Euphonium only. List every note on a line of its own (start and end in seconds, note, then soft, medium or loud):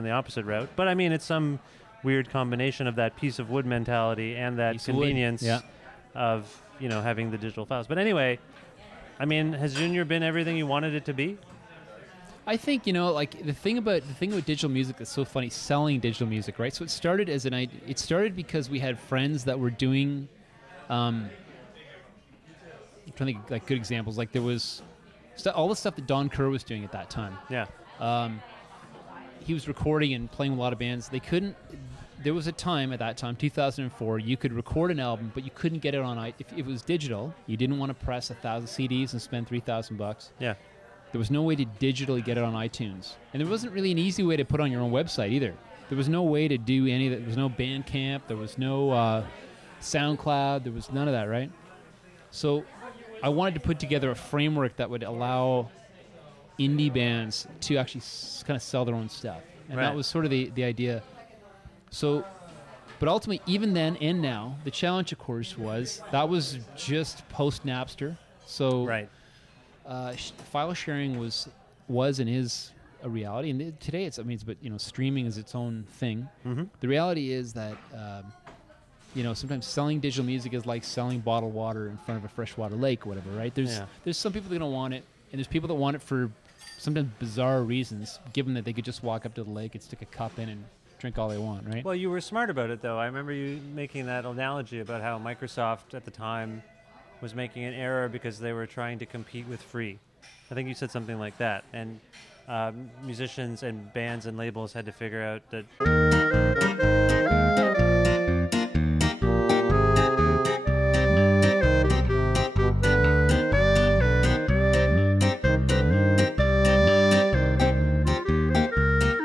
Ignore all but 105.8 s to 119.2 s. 105.85 106.30 D#3 medium
106.30 106.54 D#3 medium
106.55 106.66 C#3 medium
106.80 107.30 D#3 medium
107.29 107.67 G#3 medium
107.65 107.75 G3 medium
107.76 108.46 F3 medium
109.24 109.74 A#2 medium
109.72 110.19 C3 loud
110.23 110.55 C3 medium
110.67 111.65 G3 medium
111.63 111.87 D#3 medium
111.89 111.99 B2 medium
112.11 112.44 C3 medium
112.60 112.70 B2 medium
112.84 113.32 D3 medium
113.31 113.53 D#3 medium
113.56 114.02 G3 medium
114.01 114.28 D3 medium
114.27 114.48 D#3 medium
114.49 115.15 G3 medium
115.45 115.56 D#3 medium
115.69 115.95 D3 medium
115.94 116.28 D#3 medium
116.42 117.37 G3 loud
117.36 117.58 D#3 medium
117.59 118.03 D#3 medium